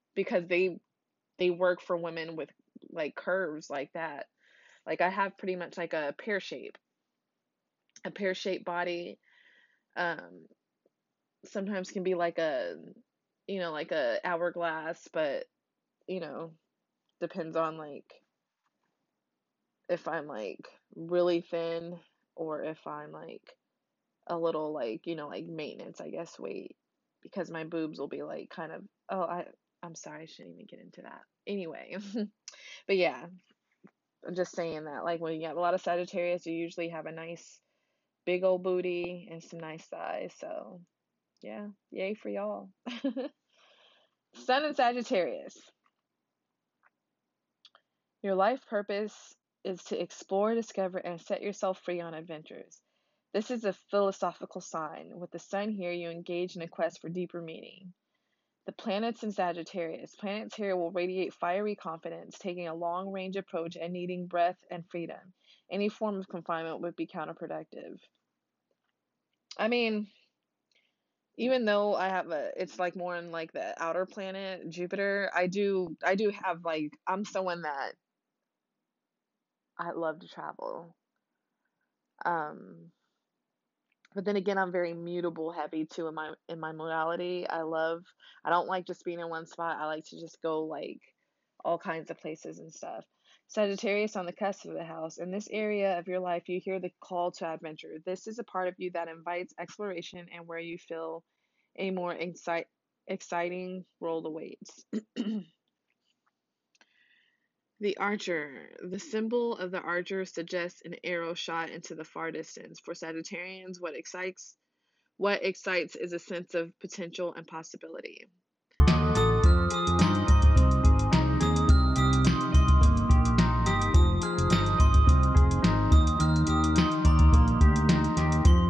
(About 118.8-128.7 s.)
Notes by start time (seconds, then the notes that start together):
Already playing: D3 F#4 A4 C6
118.87 D#2 D#5, snare, closed hi-hat
119.15 A1 A4 D#6, snare, closed hi-hat
119.44 F2 F3 F6, kick, closed hi-hat
119.70 G#4 D#6, closed hi-hat
119.87 F2, closed hi-hat
119.99 G2 D#4 C6, snare, closed hi-hat
120.15 closed hi-hat
120.27 G#2 D#5 C6, kick, closed hi-hat
120.42 kick, closed hi-hat
120.56 C2 C4, kick, closed hi-hat
120.71 closed hi-hat
120.84 G#1 G#4, kick, closed hi-hat
120.99 closed hi-hat
121.11 C2 D#4, snare, closed hi-hat
121.40 D#2 G#4 D#6, snare, closed hi-hat
121.56 closed hi-hat
121.68 C2 C3 F6, kick, closed hi-hat
121.96 C2 G4 D#6, closed hi-hat
122.13 closed hi-hat
122.25 D#4 C6, snare, closed hi-hat
122.41 closed hi-hat
122.52 C2 D#5 C6, kick, closed hi-hat
122.68 kick, closed hi-hat
122.81 G1 A#3, kick, closed hi-hat
122.97 closed hi-hat
123.09 A#1 G4, kick, closed hi-hat
123.25 closed hi-hat
123.38 D#4, snare, closed hi-hat
123.66 G1 G4 D#6, snare, closed hi-hat
123.82 closed hi-hat
123.94 F1 F3 D#6, kick, closed hi-hat
124.22 G#4 F6, closed hi-hat
124.38 F1, closed hi-hat
124.50 G1 D#4 D#6, snare, closed hi-hat
124.66 closed hi-hat
124.78 G#1 D#5 C6, kick, closed hi-hat
124.94 kick, closed hi-hat
125.07 C2 C4, kick, closed hi-hat
125.23 closed hi-hat
125.35 F1 G#4, kick, closed hi-hat
125.51 closed hi-hat
125.62 G#1 D#4, snare, closed hi-hat
125.91 D#2 D#3 D#6, kick, snare, closed hi-hat
126.07 closed hi-hat
126.19 D#2 D#3 F6, closed hi-hat
126.36 closed hi-hat
126.47 D#2 G4 D#6, closed hi-hat
126.64 closed hi-hat
126.75 D#4 C6, snare, closed hi-hat
126.92 closed hi-hat
127.05 D#2 D5 A#5, kick, closed hi-hat
127.19 kick, closed hi-hat
127.32 A#1 A#3, kick, closed hi-hat
127.48 closed hi-hat
127.61 D2 G4, kick, closed hi-hat
127.76 closed hi-hat
127.89 D#4, snare, closed hi-hat
128.04 closed hi-hat
128.17 D#2 G4, snare, closed hi-hat
128.32 closed hi-hat
128.45 F2 F3 C6, kick, closed hi-hat